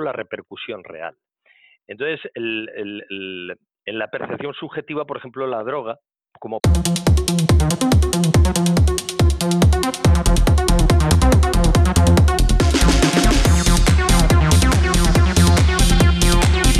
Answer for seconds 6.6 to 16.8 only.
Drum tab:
CC |------------------------------------------------|------------------------------------------------|------------------------------------------------|------------------------------------------------|
HH |x--x--x--x--x--x--x--x--x--x--x--x--x--x--x--x--|x--x--x--x--x--x--x--x--x--x--x--x--x--x--x--x--|x--x--x--x--x--x--x--x--x--x--x--x--x--x--x--x--|x--x--x--x--x--x--x--x--x--x--x--x--x--x--x--x--|
CP |------------------------------------------------|------------------------------------------------|------------------------------------------------|------------------------------------------------|
SD |------------------------------------------------|------------------------------------------------|------------------------------------------------|------------------------o---o---o---o---o---o---|
BD |o-----------o-----------o-----------o-----------|o-----------o-----------o-----------o-----------|o-----------o-----------o-----------o-----------|o-----------o-----------o-----------------------|

CC |x-----------------------------------------------|------------------------------------------------|
HH |x-----o--x--x-----o--x--x-----o--x--x-----o--x--|x-----o--x--x-----o--x--x-----o--x--x-----o--x--|
CP |------------x-----------------------x-----------|------------x-----------------------x-----------|
SD |------------------------------------------------|------------------------------------------------|
BD |o-----------o-----------o-----------o-----------|o-----------o-----------o-----------o-----------|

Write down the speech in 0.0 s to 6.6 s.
la repercusión real. Entonces, en la percepción subjetiva, por ejemplo, la droga como